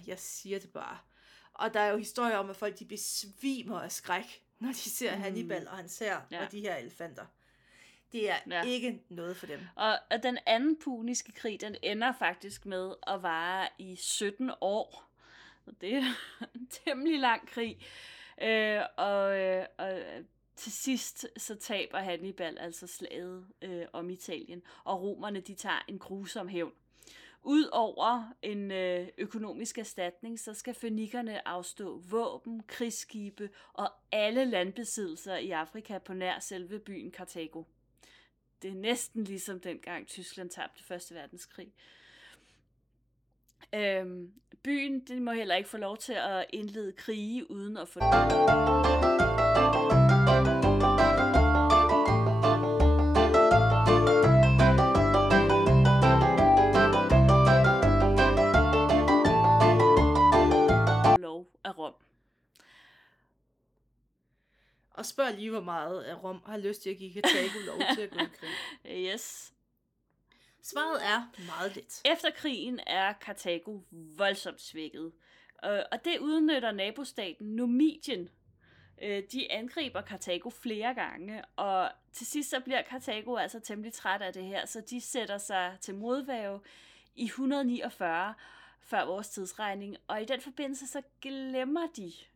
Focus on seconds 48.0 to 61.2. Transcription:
Already playing: upright bass A1, steel-string acoustic guitar A2, five-string banjo A3 C4 D4 G4, mandolin G5
48.11 steel-string acoustic guitar D3 A3 C4 F4, mandolin C4 F4 D5 F5 A5, five-string banjo D4
48.30 five-string banjo A3, mandolin G5
48.47 upright bass D2, steel-string acoustic guitar D3, five-string banjo A3, mandolin F5
48.66 five-string banjo C4, mandolin A4
48.83 steel-string acoustic guitar D3 A3 C4 F4, mandolin C4 F4 C5 D5 A5, five-string banjo D4
49.02 steel-string acoustic guitar C4 F4, five-string banjo G4, mandolin E5
49.19 upright bass A1, steel-string acoustic guitar A2, five-string banjo A3, mandolin F5
49.38 five-string banjo D4, mandolin E5
49.55 steel-string acoustic guitar D3 A3 C4 F4, five-string banjo A3, mandolin C4 F4 D5 A5
49.73 five-string banjo C4, mandolin C5
49.90 upright bass C2, steel-string acoustic guitar C3, five-string banjo E4, mandolin E5
50.09 five-string banjo G4, mandolin F5
50.27 steel-string acoustic guitar E3 G3 C4 E4, mandolin C4 E4 C5 D5 G5, five-string banjo C4
50.45 five-string banjo E4, mandolin B4
50.62 upright bass G1, steel-string acoustic guitar G2, five-string banjo G3, mandolin C5
50.80 five-string banjo C4, mandolin D5
50.98 steel-string acoustic guitar E3 G3 C4 E4, five-string banjo G3, mandolin C4 E4 C5 E5 G5
51.16 steel-string acoustic guitar C4 E4, five-string banjo C4, mandolin F5
51.34 upright bass D2, steel-string acoustic guitar D3, five-string banjo A3, mandolin F5
51.55 five-string banjo D4
51.70 steel-string acoustic guitar D3 A3 D4 F4, mandolin A3 F4 D5 A5 D6, five-string banjo D4
51.89 five-string banjo A3, steel-string acoustic guitar D4 F4, mandolin B5
52.05 upright bass A1, steel-string acoustic guitar A2, five-string banjo G4, mandolin C6
52.26 five-string banjo A3
52.42 steel-string acoustic guitar D3 A3 D4 F4, mandolin A3 F4 D5 A5, five-string banjo D4
52.63 five-string banjo D4
52.80 upright bass D2, steel-string acoustic guitar D3, five-string banjo D4
52.99 five-string banjo D4
53.15 steel-string acoustic guitar D3 A3 D4 F4, mandolin A3 F4 D5 A5, five-string banjo G4
53.33 five-string banjo D4, steel-string acoustic guitar D4 F4, mandolin E5
53.51 upright bass A1, steel-string acoustic guitar A2, five-string banjo A3, mandolin F5
53.70 five-string banjo D4, mandolin A4
53.86 steel-string acoustic guitar D3 A3 D4 F4, mandolin A3 F4 D5 A5, five-string banjo A3
54.07 five-string banjo D4, mandolin F5
54.22 upright bass C2, steel-string acoustic guitar C3, five-string banjo E4, mandolin E5
54.43 mandolin C5
54.58 steel-string acoustic guitar E3 G3 C4 E4, mandolin C4 E4 B4 C5 G5, five-string banjo C4
54.78 five-string banjo G4, mandolin D5
54.95 upright bass G1, steel-string acoustic guitar G2, five-string banjo E4, mandolin E5
55.14 five-string banjo G3, mandolin D5
55.30 steel-string acoustic guitar E3 G3 C4 E4, mandolin C4 E4 C5 G5, five-string banjo G4
55.50 five-string banjo G3, mandolin B4
55.66 upright bass C2, steel-string acoustic guitar C3, five-string banjo E4, mandolin C5
55.85 five-string banjo G3, mandolin B4
56.02 steel-string acoustic guitar E3 G3 C4 E4, mandolin C4 E4 A4 C5 G5, five-string banjo C4
56.21 five-string banjo G4, mandolin G#4
56.38 upright bass G1, steel-string acoustic guitar G2, five-string banjo E4, mandolin G4
56.57 five-string banjo G3, mandolin G#4
56.73 steel-string acoustic guitar E3 G3 C4 E4, mandolin C4 E4 A4 C5 G5, five-string banjo G4
56.93 five-string banjo G3, mandolin B4
57.10 upright bass C2, steel-string acoustic guitar C3, five-string banjo E4, mandolin C5
57.29 five-string banjo G3, mandolin D5
57.45 steel-string acoustic guitar E3 G3 C4 E4, mandolin C4 E4 C5 E5 G5, five-string banjo C4
57.64 five-string banjo G4, mandolin F5
57.82 upright bass G1, steel-string acoustic guitar G2, five-string banjo E4, mandolin E5
58.00 five-string banjo G3, mandolin G4
58.17 steel-string acoustic guitar E3 G3 C4 E4, mandolin C4 E4 C5 G5, five-string banjo G4
58.37 five-string banjo G3, mandolin E5
58.54 upright bass D2, steel-string acoustic guitar D3, five-string banjo A3, mandolin F5
58.73 five-string banjo D4, mandolin A4
58.89 steel-string acoustic guitar D3 A3 D4 F4, mandolin A3 F4 D5 A5, five-string banjo A3
59.08 steel-string acoustic guitar D4 F4, five-string banjo G4, mandolin B5
59.25 upright bass A1, steel-string acoustic guitar A2, five-string banjo A3, mandolin A5
59.44 five-string banjo D4
59.60 steel-string acoustic guitar D3 A3 D4 F4, mandolin A3 F4 D5 A5, five-string banjo A3
59.80 five-string banjo D4, mandolin B5
59.97 upright bass D2, steel-string acoustic guitar D3, five-string banjo D4, mandolin C6
60.15 five-string banjo D4, mandolin B5
60.32 steel-string acoustic guitar D3 A3 D4 F4, mandolin A3 F4 D5 A5, five-string banjo G4
60.51 five-string banjo D4, mandolin G5
60.68 upright bass A1, steel-string acoustic guitar A2, five-string banjo A3, mandolin F5
60.87 five-string banjo D4, mandolin F#5
61.04 steel-string acoustic guitar D3 A3 D4 F4, mandolin A3 F4 D5 G5 A5, five-string banjo A3

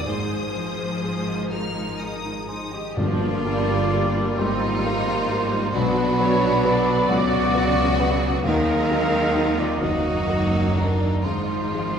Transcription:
Already playing: harp D#3 D#4 F#4 F5 A#5, grand piano D#4 F#4 A#4, violin section D#6
0.07 double bass section G#1, harp G#2, cello section G#2, grand piano G#2, viola section F3 G#4, violin section C5
0.32 grand piano D#3
0.55 harp F3, grand piano D#4
0.81 grand piano F4
1.03 harp G#4, grand piano G#4
1.28 grand piano D#5
1.51 violin section D#4 F6, clarinet D#4, harp F4, grand piano G#4, cor anglais A#4
1.77 grand piano F4
1.99 grand piano D#4, harp D#5, violin section D#6
2.25 grand piano D#3
2.48 violin section D#4 D#6, clarinet D#4, grand piano D#4, harp G#4, cor anglais C5
2.72 grand piano D#3, violin section G4, clarinet G4, cor anglais D#5
2.96 double bass section G1, grand piano G1 G2, timpani G2, cello section G2, viola section F3 A#3, french horn section F3 A#3, violin section D4 F4, clarinet F4, cor anglais D5
3.45 harp G3, viola section G3, grand piano F4 G4 A#4
3.92 viola section G3, grand piano F4 G4 A#4, harp A#4
4.37 grand piano G1 G3, double bass section G#1, cello section G#2, viola section C4, violin section D#4 F4, clarinet D#4, harp G4, cor anglais C5
4.84 viola section A#3, grand piano F4 G4 A#4, harp F5
5.30 viola section A#3, grand piano F4 G4 A#4, harp A#4
5.73 double bass section B1, grand piano B1 B2, cello section B2, harp B2, viola section F#3 B3, french horn section F#3 B3, violin section D4 F#4, clarinet D4, cor anglais B4
6.19 harp F#3, grand piano D4 F#4 B4, viola section C#5
6.64 grand piano D4 F#4 B4, harp B4, viola section D5
7.08 grand piano B1 B2, double bass section C#2, cello section C#3, violin section F#4, harp F#4, clarinet F#4, cor anglais D5
7.53 grand piano F#4 B4 D5, harp D5
7.99 grand piano F#4 B4 D5, harp B4
8.44 double bass section D#2, grand piano D#2 D#3, cello section D#3, harp D#3, french horn section F#3 D#4, viola section G#3 C4, violin section D#4 A#4, clarinet A#4, cor anglais F5
8.90 harp A#3, grand piano D#4 F#4 A#4
9.35 grand piano D#4 F#4 A#4, harp F#4
9.59 violin section F4, clarinet F4, cor anglais D5
9.80 double bass section F#1, grand piano D#2 D#3, cello section F#2, french horn section D#3 F#3, viola section F#3 A#3, violin section D#4 F#4, clarinet F#4, cor anglais D#5, harp F5
10.28 grand piano D#4 F#4 A#4, harp A#5
10.76 grand piano D#3 F#4 A#4, clarinet D4, violin section D4, harp F#4, cor anglais A#4
11.23 double bass section G#1, grand piano G#1 G#2, cello section G#2, harp G#2, viola section F3 G#3, french horn section F3 D#4, violin section D#4 F4, clarinet D#4, cor anglais C5
11.73 harp F3, grand piano D#4 F4 G#4

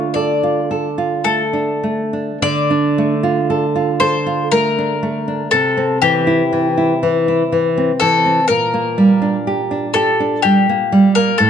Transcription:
Already playing: nylon-string guitar D3 F4, mandolin C#5
0.14 nylon-string guitar A4, mandolin D5
0.43 nylon-string guitar F4
0.71 nylon-string guitar A4
0.98 nylon-string guitar F4
1.24 nylon-string guitar A3, mandolin A4
1.53 nylon-string guitar D4
1.83 nylon-string guitar A3
2.13 nylon-string guitar D4
2.42 nylon-string guitar D3, mandolin D5
2.70 nylon-string guitar D4
2.98 nylon-string guitar A3
3.23 nylon-string guitar F4
3.50 nylon-string guitar A4
3.75 nylon-string guitar F4
4.00 nylon-string guitar A4, mandolin C5
4.26 nylon-string guitar F4
4.52 nylon-string guitar A3, mandolin A#4
4.78 nylon-string guitar D4
5.03 nylon-string guitar A3
5.28 nylon-string guitar D4
5.51 nylon-string guitar C3, mandolin A4
5.77 nylon-string guitar C4
6.02 nylon-string guitar E3, mandolin G4
6.27 nylon-string guitar E4
6.53 nylon-string guitar E3
6.77 nylon-string guitar E4
7.03 nylon-string guitar E3
7.28 nylon-string guitar E4
7.52 nylon-string guitar E3
7.77 nylon-string guitar C4
8.00 nylon-string guitar E3, mandolin A4
8.26 nylon-string guitar C4
8.48 nylon-string guitar A#2, mandolin A#4
8.74 nylon-string guitar A#3
8.98 nylon-string guitar G3
9.22 nylon-string guitar D4
9.47 nylon-string guitar G4
9.71 nylon-string guitar D4
9.94 nylon-string guitar G4, mandolin A4
10.20 nylon-string guitar D4
10.42 nylon-string guitar G3, mandolin G4
10.69 nylon-string guitar A#3
10.92 nylon-string guitar G3
11.15 nylon-string guitar A#3, mandolin A#4
11.38 nylon-string guitar A2, mandolin A4

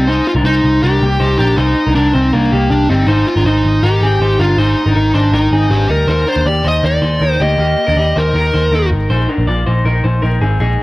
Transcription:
Already playing: picked electric bass C2
0.07 clean electric guitar D#4 C5, lead electric guitar D#4
0.27 lead electric guitar F4
0.35 picked electric bass C2, clean electric guitar D4 A#4
0.43 picked electric bass C2, lead electric guitar D#4, clean electric guitar D#4 C5
0.64 picked electric bass C2
0.82 picked electric bass C2, clean electric guitar D4 A#4, lead electric guitar G4
1.02 picked electric bass C2, clean electric guitar A#3 G4
1.20 picked electric bass C2, clean electric guitar D#4 C5
1.39 picked electric bass A#1, clean electric guitar D4 A#4, lead electric guitar G4
1.57 picked electric bass C2, lead electric guitar D#4, clean electric guitar D#4 C5
1.87 picked electric bass C2, clean electric guitar D4 A#4
1.95 picked electric bass C2, lead electric guitar D4, clean electric guitar D4 A#4
2.13 picked electric bass C2, lead electric guitar C4, clean electric guitar D#4 C5
2.33 picked electric bass C2, lead electric guitar A#3, clean electric guitar D4 A#4
2.52 picked electric bass C2, clean electric guitar A#3 G4
2.71 picked electric bass C2, lead electric guitar D4
2.90 picked electric bass G1, clean electric guitar G3 D#4, lead electric guitar C4
3.07 picked electric bass G#1, lead electric guitar D#4, clean electric guitar D#4 C5
3.27 lead electric guitar F4
3.36 picked electric bass G#1, clean electric guitar D4 A#4
3.45 picked electric bass G#1, lead electric guitar D#4, clean electric guitar D#4 C5
3.64 picked electric bass G#1
3.83 picked electric bass G#1, clean electric guitar D#4 A#4, lead electric guitar G4
4.01 picked electric bass G#1, clean electric guitar C4 G#4
4.20 picked electric bass G#1, clean electric guitar D#4 C5
4.39 picked electric bass G1, clean electric guitar D4 A#4, lead electric guitar F4
4.57 picked electric bass G#1, lead electric guitar D#4, clean electric guitar D#4 C5
4.86 picked electric bass G#1, clean electric guitar D4 A#4
4.95 picked electric bass G#1, clean electric guitar D#4 A#4
5.14 picked electric bass G#1, lead electric guitar D4, clean electric guitar D#4 C5
5.31 picked electric bass G#1, clean electric guitar D#4 A#4, lead electric guitar D#4
5.51 picked electric bass G#1, clean electric guitar C4 G#4
5.70 picked electric bass G#1, lead electric guitar D4 G4
5.89 picked electric bass D2, clean electric guitar G3 D#4, lead electric guitar A#4
6.07 picked electric bass D#2, clean electric guitar D#4 C5, lead electric guitar A#4
6.27 clean electric guitar D4 A#4, lead electric guitar C5
6.36 picked electric bass D#2
6.45 picked electric bass D#2, clean electric guitar G4 D5, lead electric guitar D5
6.64 picked electric bass D#2, clean electric guitar D#4 C5, lead electric guitar D#5
6.83 picked electric bass D#2, clean electric guitar D#4 A#4, lead electric guitar D5
7.02 picked electric bass D#2, clean electric guitar D#4 C5
7.21 picked electric bass D#2, clean electric guitar D#4 A#4
7.31 lead electric guitar C5
7.40 picked electric bass D2, clean electric guitar A#3 G4, lead electric guitar D#5
7.58 picked electric bass D#2, clean electric guitar A#3 G4
7.87 picked electric bass D#2, clean electric guitar D4 A#4
7.96 picked electric bass D#2, clean electric guitar G4 D5
8.16 picked electric bass D#2, clean electric guitar D#4 C5, lead electric guitar A#4
8.34 picked electric bass D#2, clean electric guitar D#4 A#4
8.54 picked electric bass D#2, clean electric guitar D#4 C5
8.71 picked electric bass D#2, clean electric guitar D#4 A#4
8.91 picked electric bass G#1
9.10 picked electric bass A#1, clean electric guitar D#4 C5
9.29 clean electric guitar D4 A#4
9.38 picked electric bass A#1
9.47 picked electric bass A#1, clean electric guitar F4 D5
9.66 picked electric bass A#1, clean electric guitar D#4 C5
9.85 picked electric bass A#1, clean electric guitar D#4 A#4
10.04 picked electric bass A#1, clean electric guitar D#4 C5
10.22 picked electric bass A#1, clean electric guitar D#4 A#4
10.41 picked electric bass G#1, clean electric guitar C4 G#4
10.60 picked electric bass A#1, clean electric guitar D#4 G#4

